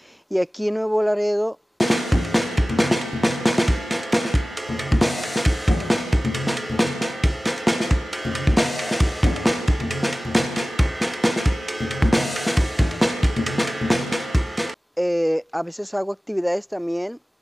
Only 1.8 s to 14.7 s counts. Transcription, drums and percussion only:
1.81 snare loud
1.81 ride medium
1.90 snare loud
1.90 ride medium
2.12 kick medium
2.12 ride medium
2.12 low conga medium
2.25 ride soft
2.34 snare loud
2.34 ride medium
2.57 kick medium
2.57 ride medium
2.69 ride soft
2.69 high conga medium
2.79 snare loud
2.79 ride medium
2.91 snare loud
2.91 ride medium
3.01 ride medium
3.13 high conga medium
3.23 snare loud
3.23 ride medium
3.46 snare loud
3.46 ride medium
3.58 snare loud
3.58 ride medium
3.68 kick loud
3.68 ride medium
3.91 snare soft
3.91 ride medium
4.03 ride soft
4.12 snare loud
4.12 ride medium
4.25 snare soft
4.34 kick medium
4.34 ride medium
4.57 ride medium
4.69 high conga medium
4.79 ride medium
4.91 kick loud
4.91 high conga medium
5.01 snare loud
5.01 open hi-hat medium
5.23 ride medium
5.36 snare soft
5.45 kick loud
5.45 ride medium
5.68 kick medium
5.68 ride medium
5.68 low conga medium
5.80 ride soft
5.90 snare loud
5.90 ride medium
6.12 kick medium
6.12 ride medium
6.25 ride soft
6.25 high conga medium
6.34 ride medium
6.47 snare soft
6.57 ride medium
6.70 high conga medium
6.79 snare loud
6.79 ride medium
7.01 snare soft
7.01 ride medium
7.24 kick loud
7.24 ride medium
7.45 snare soft
7.45 ride medium
7.58 ride soft
7.67 snare loud
7.67 ride medium
7.80 snare soft
7.91 kick medium
7.91 ride medium
8.13 ride medium
8.25 high conga medium
8.35 ride medium
8.47 kick medium
8.47 high conga medium
8.57 snare loud
8.57 open hi-hat medium
8.79 ride medium
8.91 snare soft
9.00 kick loud
9.00 ride medium
9.23 kick medium
9.23 ride medium
9.23 low conga medium
9.36 ride soft
9.46 snare loud
9.46 ride medium
9.67 kick loud
9.67 ride medium
9.80 ride soft
9.80 high conga medium
9.91 ride medium
10.03 snare soft
10.12 ride medium
10.25 high conga medium
10.35 snare loud
10.35 ride medium
10.56 snare soft
10.56 ride medium
10.79 kick loud
10.79 ride medium
11.01 snare soft
11.01 ride medium
11.13 ride soft
11.24 snare loud
11.24 ride medium
11.36 snare soft
11.45 kick medium
11.45 ride medium
11.68 ride medium
11.80 high conga medium
11.91 ride medium
12.02 kick loud
12.02 high conga medium
12.13 snare loud
12.13 open hi-hat medium
12.36 ride medium
12.46 snare soft
12.57 kick loud
12.57 ride medium
12.79 kick medium
12.79 ride medium
12.79 low conga medium
12.91 ride soft
13.01 snare loud
13.01 ride medium
13.23 kick loud
13.23 ride medium
13.36 ride soft
13.36 high conga medium
13.46 ride medium
13.58 snare soft
13.67 ride medium
13.81 high conga medium
13.90 snare loud
13.90 ride medium
14.12 snare soft
14.12 ride medium
14.35 kick loud
14.35 ride medium
14.57 snare soft
14.57 ride medium
14.69 ride soft

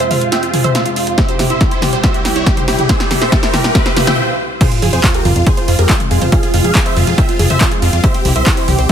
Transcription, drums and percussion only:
0.00 closed hi-hat medium
0.11 open hi-hat medium
0.11 mid tom medium
0.21 closed hi-hat medium
0.32 snare medium
0.32 closed hi-hat medium
0.43 closed hi-hat medium
0.54 open hi-hat loud
0.54 mid tom medium
0.64 closed hi-hat medium
0.64 mid tom medium
0.75 snare medium
0.75 closed hi-hat medium
0.86 closed hi-hat medium
0.96 open hi-hat medium
1.07 closed hi-hat medium
1.18 kick loud
1.18 snare medium
1.18 closed hi-hat medium
1.28 closed hi-hat medium
1.39 snare medium
1.39 open hi-hat loud
1.39 mid tom medium
1.50 closed hi-hat soft
1.61 kick loud
1.61 snare medium
1.61 closed hi-hat medium
1.71 closed hi-hat medium
1.82 snare medium
1.82 open hi-hat medium
1.82 mid tom medium
1.93 closed hi-hat soft
2.04 kick loud
2.04 snare medium
2.04 closed hi-hat medium
2.14 closed hi-hat soft
2.25 snare medium
2.25 open hi-hat loud
2.36 closed hi-hat medium
2.46 kick loud
2.46 snare medium
2.46 closed hi-hat medium
2.57 closed hi-hat medium
2.57 mid tom medium
2.68 snare medium
2.68 open hi-hat medium
2.79 closed hi-hat soft
2.79 mid tom medium
2.89 kick loud
2.89 snare medium
2.89 closed hi-hat medium
3.00 snare medium
3.00 closed hi-hat soft
3.11 snare medium
3.11 open hi-hat loud
3.11 mid tom medium
3.22 snare medium
3.22 closed hi-hat medium
3.32 kick loud
3.32 snare loud
3.32 closed hi-hat medium
3.43 snare medium
3.43 closed hi-hat medium
3.54 snare medium
3.54 open hi-hat medium
3.54 mid tom medium
3.64 snare medium
3.64 closed hi-hat soft
3.75 kick loud
3.75 snare loud
3.75 closed hi-hat medium
3.86 snare medium
3.86 closed hi-hat soft
3.96 snare loud
3.96 open hi-hat loud
3.96 mid tom medium
4.07 snare loud
4.07 closed hi-hat medium
4.07 mid tom medium
4.61 kick loud
4.61 closed hi-hat loud
4.61 crash loud
4.72 closed hi-hat medium
4.82 open hi-hat loud
4.82 mid tom medium
4.93 closed hi-hat medium
5.04 kick loud
5.04 clap loud
5.04 closed hi-hat loud
5.14 closed hi-hat medium
5.25 open hi-hat medium
5.25 mid tom medium
5.36 closed hi-hat medium
5.47 kick loud
5.47 closed hi-hat loud
5.57 closed hi-hat medium
5.68 open hi-hat loud
5.79 closed hi-hat medium
5.89 kick loud
5.89 clap loud
5.89 closed hi-hat loud
6.00 closed hi-hat medium
6.00 mid tom medium
6.11 open hi-hat medium
6.22 closed hi-hat medium
6.22 mid tom medium
6.32 kick loud
6.32 closed hi-hat loud
6.43 closed hi-hat medium
6.54 open hi-hat loud
6.54 mid tom medium
6.64 closed hi-hat medium
6.75 kick loud
6.75 clap loud
6.75 closed hi-hat medium
6.86 closed hi-hat medium
6.97 open hi-hat medium
6.97 mid tom medium
7.07 closed hi-hat medium
7.18 kick loud
7.18 closed hi-hat loud
7.29 closed hi-hat medium
7.39 open hi-hat loud
7.39 mid tom medium
7.50 closed hi-hat medium
7.50 mid tom medium
7.61 kick loud
7.61 clap loud
7.61 closed hi-hat loud
7.72 closed hi-hat medium
7.82 open hi-hat loud
7.93 closed hi-hat medium
8.04 kick loud
8.04 closed hi-hat loud
8.14 closed hi-hat medium
8.25 open hi-hat loud
8.25 mid tom medium
8.36 closed hi-hat medium
8.46 kick loud
8.46 clap loud
8.46 closed hi-hat medium
8.57 closed hi-hat medium
8.68 open hi-hat medium
8.68 mid tom medium
8.79 closed hi-hat medium

